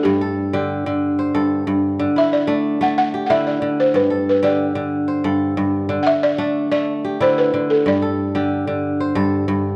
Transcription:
<<
  \new Staff \with { instrumentName = "Balafon" } { \time 12/8 \key g \major \tempo 4. = 123 g'4~ g'32 r1 r8. r32 | r8 e''8 d''4. fis''8 fis''8.~ fis''32 fis''32 e''8 d''4 c''8 | b'4 b'8 d''2. r4. | r16. fis''32 e''8 d''4. d''4. c''8 b'4 a'8 |
d''1~ d''4 r4 | }
  \new Staff \with { instrumentName = "Kora" } { \time 12/8 \key g \major r8 a'4 g'4. r8 c''8 a'4. r8 | r8 e'4 d'4. r8 g'8 e'4. r8 | r8 a'4 g'4. r8 c''8 a'4. r8 | r4. d'4. r8 g'8 e'4. r8 |
r8 a'4 g'4. r8 c''8 a'4. r8 | }
  \new Staff \with { instrumentName = "Kora" } { \clef bass \time 12/8 \key g \major g,4 r8 d4 d4 r8 g,4 g,4 | d4 r8 a4 a4 r8 d4 d4 | g,4 r8 d4 d4 r8 g,4 g,4 | d4 r8 a4 a4 r8 d4 d4 |
g,4 r8 d4 d4 r8 g,4 g,4 | }
>>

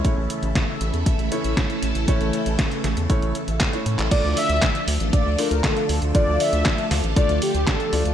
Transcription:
<<
  \new Staff \with { instrumentName = "Analog polysynth" } { \time 4/4 \key a \lydian \tempo 4 = 118 r1 | r1 | \key d \minor d''8 e''4 r8 d''8 bes'8 a'8. r16 | d''8 e''4 r8 d''8 g'8 a'8. r16 | }
  \new Staff \with { instrumentName = "Grand piano" } { \time 4/4 \key a \lydian <a cis' e' cis''>2~ <a cis' e' cis''>8 <a cis' e' cis''>4. | <a cis' e' cis''>2 <a cis' e' cis''>8 r8. <a cis' e' cis''>8. | \key d \minor <a d' f' d''>2~ <a d' f' d''>8 <a d' f' d''>4. | <a d' f' d''>2 <a d' f' d''>8 r4 <a d' f' d''>8 | }
  \new Staff \with { instrumentName = "String machine" } { \time 4/4 \key a \lydian <cis e a e' a'>1~ | <cis e a e' a'>1 | \key d \minor <d f a f' a'>1~ | <d f a f' a'>1 | }
  \new Staff \with { instrumentName = "Analog synth bass" } { \clef bass \time 4/4 \key a \lydian r16 a,,16 r16 a,,16 r8 a,,16 e,16 r16 a,,16 r16 a,,16 r8 a,,16 a,,16 | r16 a,,16 r16 a,,16 r8 a,,16 e,16 r16 a,,16 r16 a,,16 r8 a,16 a,,16 | \key d \minor r16 d,16 r16 d,16 r8 d,16 a,,16 r16 d,16 r16 d,16 r8 d,16 d,16 | r16 d,16 r16 d,16 r8 d,16 a,,16 r16 d,16 r16 d,16 r8 d,16 d,16 | }
  \new DrumStaff \with { instrumentName = "Drums" } \drummode { \time 4/4 <hh bd>8 hh16 hh16 <hh bd sn>8 hh16 hh16 <hh bd>16 hh16 hh16 hh16 <hh bd sn>16 hh16 hh16 hh16 | <hh bd>16 hh16 hh16 hh16 <hh bd sn>16 hh16 <hh sn>16 hh16 <hh bd>16 hh16 hh16 hh16 <hc hh bd sn>16 hh16 hh16 <hc hh>16 | <cymc hh bd>8 hho16 hh16 <hc hh bd sn>16 hh16 hho16 hh16 <hh bd>8 hho16 hh16 <hc hh bd sn>16 hh16 hho16 hh16 | <hh bd>8 hho16 hh16 <hc hh bd sn>16 hh16 <hho sn>16 hh16 <hh bd>16 hh16 hho16 hh16 <hc hh bd sn>16 hh16 hho16 hh16 | }
>>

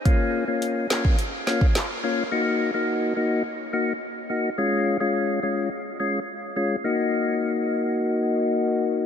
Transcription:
<<
  \new Staff \with { instrumentName = "Tonewheel organ" } { \time 4/4 \key ees \minor \tempo 4 = 106 <bes des' f'>8. <bes des' f'>8. <bes des' f'>8 r8 <bes des' f'>16 r8. <bes des' f'>16 r16 | <bes ees' ges'>8. <bes ees' ges'>8. <bes ees' ges'>8 r8 <bes ees' ges'>16 r8. <bes ees' ges'>16 r16 | <aes des' f'>8. <aes des' f'>8. <aes des' f'>8 r8 <aes des' f'>16 r8. <aes des' f'>16 r16 | <bes ees' ges'>1 | }
  \new DrumStaff \with { instrumentName = "Drums" } \drummode { \time 4/4 <hh bd>4 hh8 <hc sn>16 bd16 hh8 sn16 bd16 <hc hh sn>4 | r4 r4 r4 r4 | r4 r4 r4 r4 | r4 r4 r4 r4 | }
>>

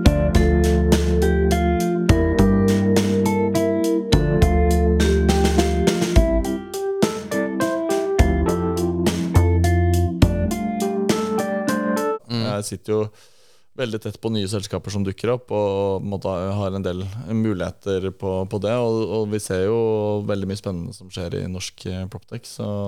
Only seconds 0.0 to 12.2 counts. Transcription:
<<
  \new Staff \with { instrumentName = "Vibraphone" } { \time 7/8 \key d \minor \tempo 4 = 103 f'8 a'4. g'8 f'4 | bes'2.~ bes'8 | a'4. g'4. f'8 | r2. r8 |
r2. r8 | r2. r8 | }
  \new Staff \with { instrumentName = "Clean electric guitar" } { \time 7/8 \key d \minor d'8 f'4 r8 g'8 f'4 | e'8 g'4 r8 a'8 e'4 | d'8 f'4 r8 g'8 f'4 | e'8 g'4 r8 a'8 e'4 |
f'8 g'4 r8 a'8 f'4 | d'8 f'4 r8 g'8 d'4 | }
  \new Staff \with { instrumentName = "Tine electric piano" } { \time 7/8 \key d \minor << { <f a d' f'>2.~ <f a d' f'>8 | <g bes d' e'>2.~ <g bes d' e'>8 | <f a d' f'>2.~ <f a d' f'>8 | r4 g'8 a'8 d''8 c''8 g'8~ |
g'8 a'8 f'8 r2 | r4 g'8 a'8 d''8 c''8 a'8 | } \\ { r2. r8 | r2. r8 | r2. r8 | <g c' e'>8 r4. <g c' e'>8 r4 |
<f c' e'>2.~ <f c' e'>8 | <g a d'>2~ <g a d'>8 <g a d'>8 r8 | } >> }
  \new Staff \with { instrumentName = "Analog synth bass" } { \clef bass \time 7/8 \key d \minor d,8 d,2. | e,8 g,2. | d,8 d,2. | a,,8 r2. |
d,8 f,4. f,4. | f,8 r2. | }
  \new DrumStaff \with { instrumentName = "Drums" } \drummode { \time 7/8 <hh bd>8 <hh bd sn>8 <hh sn>8 <hh sn>8 hh8 hh8 hh8 | <hh bd>8 <hh bd>8 <hh sn>8 <hh sn>8 hh8 hh8 hh8 | <hh bd>8 <hh bd>8 hh8 sn8 sn16 sn16 sn8 sn16 sn16 | <hh bd>8 hh8 hh8 <hh sn>8 hh8 <hh sn>8 <hh sn>8 |
<hh bd>8 hh8 hh8 <hh sn>8 hh8 hh8 hh8 | <hh bd>8 hh8 hh8 <hh sn>8 hh8 hh8 hh8 | }
>>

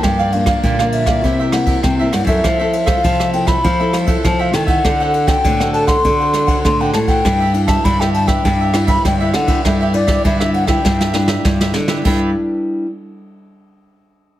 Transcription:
<<
  \new Staff \with { instrumentName = "Flute" } { \time 4/4 \key g \major \tempo 4 = 100 g''8 f''8 f''8 e''4 fis''8 g''16 e''16 fis''16 e''16~ | e''8. f''8. g''16 b''8. r8 a''16 f''16 g''16 fis''16~ | fis''8. g''8. a''16 c'''4~ c'''16 c'''16 g''16 a''16 g''16~ | g''8. a''16 b''16 g''16 a''16 g''4 b''16 g''16 e''16 fis''8 |
e''16 e''16 d''8 e''16 e''16 fis''16 g''4~ g''16 r4 | r1 | }
  \new Staff \with { instrumentName = "Cavaquinho" } { \time 4/4 \key g \major <g' bes' d'' f''>16 <bes' d'' f''>16 r16 <bes' d'' f''>16 <g' bes' d'' f''>16 <bes' d'' f''>8 <bes' d'' f''>16 <e' bes' c'' e''>16 <bes' c'' e''>16 <e' bes' c'' e''>16 <bes' c'' e''>8 <bes' c'' e''>16 r16 <bes' c'' e''>16 | <f' a' c'' e''>16 <a' c'' e''>16 r16 <a' c'' e''>16 <f' a' c'' e''>16 <a' c'' e''>8 <a' c'' e''>16 <f' a' c'' e''>16 <a' c'' e''>16 <f' a' c'' e''>16 <a' c'' e''>8 <a' c'' e''>16 r16 <a' c'' e''>16 | <d' a' c'' fis''>16 <a' c'' fis''>16 r16 <a' c'' fis''>16 <d' a' c'' fis''>16 <a' c'' fis''>8 <a' c'' fis''>16 <d' a' c'' fis''>16 <a' c'' fis''>16 <d' a' c'' fis''>16 <a' c'' fis''>8 <a' c'' fis''>16 r16 <a' c'' fis''>16 | <d' g' b' e''>16 <g' b' e''>16 r16 <g' b' e''>16 <d' g' b' e''>16 <g' b' e''>8 <g' b' e''>16 <d' g' b' e''>16 <g' b' e''>16 <d' g' b' e''>16 <g' b' e''>8 <g' b' e''>16 r16 <g' b' e''>16 |
<d' g' b' e''>16 <g' b' e''>16 r16 <g' b' e''>16 <d' g' b' e''>16 <g' b' e''>8 <g' b' e''>16 <d' g' b' e''>16 <g' b' e''>16 <d' g' b' e''>16 <g' b' e''>8 <g' b' e''>16 r16 <g' b' e''>16 | <d' g' b' e''>8 r2. r8 | }
  \new Staff \with { instrumentName = "Nylon-string guitar" } { \time 4/4 \key g \major << { <f bes d'>8 <f bes d'>8. <f bes d'>8 <g bes e'>8. <g bes e'>8. <g bes e'>8 <c' e' a'>16~ | <c' e' a'>16 <c' e' a'>8 <c' a'>8. <c' e' a'>8. <c' e' a'>8 <c' e' a'>8. <c' e' a'>8 | <c' fis' a'>8. <c' fis' a'>8 <c' fis' a'>8. <c' fis' a'>8. <c' fis' a'>8 <c' fis' a'>8. | <d' e' b'>16 r16 <d' e' b'>8. <d' e' b'>8. <d' e' b'>8 <d' e' b'>8 r16 <d' e' b'>8 <d' e' b'>16 |
<d' e' b'>16 r16 <d' e' b'>8 r16 <d' e' b'>8 <d' e' b'>16 <d' e' b'>8 <d' e' b'>8 r16 <d' e' b'>8 <d' e' b'>16~ | <d' e' b'>8 r2. r8 | } \\ { g,4 d4 c4 g,4 | f4 c4 f4 c4 | d4 a,4 d4 a,4 | g4 d4 g4 d4 |
g4 d4 g4 d4 | <g d' e' b'>8 r2. r8 | } >> }
  \new Staff \with { instrumentName = "Nylon-string guitar" } { \clef bass \time 4/4 \key g \major g,4 bes,4 c4 c8 g,16 fis,16 | f4 f4 f4 f8 ees8 | d4 d4 d4 d8 a,8 | g,4 g,4 g,4 g,8 d8 |
g,4 g,4 g,4 g,8 d8 | g,8 r2. r8 | }
  \new DrumStaff \with { instrumentName = "Drums" } \drummode { \time 4/4 <bd cymr ss>8 cymr16 <bd cymr ss>16 <bd cymr>16 ss16 cymr16 <bd cymr ss>16 <bd cymr>8 <cymr ss>16 <bd cymr>16 <bd cymr ss>8 <cymr ss>16 <bd cymr>16 | <bd cymr ss>8 cymr16 <bd cymr ss>16 <bd cymr>16 ss16 cymr16 <bd cymr ss>16 <bd cymr>8 <cymr ss>16 <bd cymr>16 <bd cymr ss>8 <cymr ss>16 <bd cymr>16 | <bd cymr ss>8 cymr16 <bd cymr ss>16 <bd cymr>16 ss16 cymr16 <bd cymr ss>16 <bd cymr>8 <cymr ss>16 <bd cymr>16 <bd cymr ss>8 <cymr ss>16 <bd cymr>16 | <bd cymr ss>8 cymr16 <bd cymr ss>16 <bd cymr>16 ss16 cymr16 <bd cymr ss>16 <bd cymr>8 <cymr ss>16 <bd cymr>16 <bd cymr ss>8 <cymr ss>16 <bd cymr>16 |
<bd cymr ss>8 cymr16 <bd cymr ss>16 <bd cymr>16 ss16 cymr16 <bd cymr ss>16 <bd sn>16 sn16 sn16 sn16 <bd sn>16 sn16 sn16 sn16 | <cymc bd>4 r4 r4 r4 | }
>>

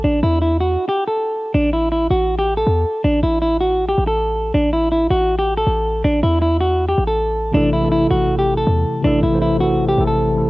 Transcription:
<<
  \new Staff \with { instrumentName = "Clean electric guitar" } { \time 4/4 \key a \dorian \tempo 4 = 160 d'8 e'8 e'8 fis'8. g'8 a'4~ a'16 | d'8 e'8 e'8 fis'8. g'8 a'4~ a'16 | d'8 e'8 e'8 fis'8. g'8 a'4~ a'16 | d'8 e'8 e'8 fis'8. g'8 a'4~ a'16 |
d'8 e'8 e'8 fis'8. g'8 a'4~ a'16 | d'8 e'8 e'8 fis'8. g'8 a'4~ a'16 | d'8 e'8 e'8 fis'8. g'8 a'4~ a'16 | }
  \new Staff \with { instrumentName = "Tine electric piano" } { \time 4/4 \key a \dorian r1 | r1 | r1 | r1 |
r1 | <c e a e' a'>8 r16 <c e a e' a'>4~ <c e a e' a'>16 r2 | <c e a e' a'>8 r16 <c e a e' c''>8 r16 <c e a e' a'>8 r8 <c e a e' a'>8 r8 <c e a e' a'>16 r16 | }
  \new Staff \with { instrumentName = "808-style bass" } { \clef bass \time 4/4 \key a \dorian a,,8 e,4. r2 | a,,4. a,,4. e,8 r8 | a,,8 a,,2 a,,4. | a,,4. a,,4. a,,4 |
a,,8 e,2 a,,4. | a,,4. a,,4. e,8 r8 | a,,8 a,,2 a,,4. | }
>>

